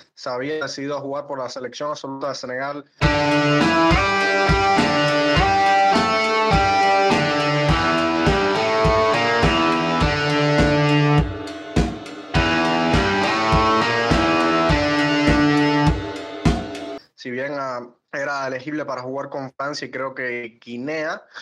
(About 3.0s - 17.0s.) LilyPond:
<<
  \new Staff \with { instrumentName = "Overdriven electric guitar" } { \clef bass \time 4/4 \key e \minor \tempo 4 = 103 <d d'>4 <e e'>8 <g g'>4 <g g'>8 <d d'>4 | <g g'>4 <a a'>4 <g g'>4 <d d'>4 | <e, e>4 <g, g>8 <a, a>4 <ais, ais>8 <e, e>4 | <d d'>2 r2 |
<e, e>4 <g, g>8 <a, a>4 <ais, ais>8 <e, e>4 | <d d'>2 r2 | }
  \new DrumStaff \with { instrumentName = "Drums" } \drummode { \time 4/4 <bd cymr>8 cymr8 <cymr sn>8 <bd cymr>8 cymr8 <bd cymr>8 <cymr sn>8 cymr8 | <bd cymr>8 cymr8 <cymr sn>8 cymr8 <bd cymr>8 cymr8 <cymr sn>8 cymr8 | <cymc bd>8 cymr8 <bd cymr sn>8 cymr8 <bd cymr>8 cymr8 <bd cymr sn>8 cymr8 | <bd cymr>8 cymr8 <bd cymr sn>8 cymr8 <bd cymr>8 cymr8 <bd cymr sn>8 cymr8 |
<bd cymr>8 cymr8 <bd cymr sn>8 cymr8 <bd cymr>8 cymr8 <bd cymr sn>8 cymr8 | <bd cymr>8 cymr8 <bd cymr sn>8 cymr8 <bd cymr>8 cymr8 <bd cymr sn>8 cymr8 | }
>>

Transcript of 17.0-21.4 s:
si bien ah, era elegible para jugar con Francia y creo que Guinea,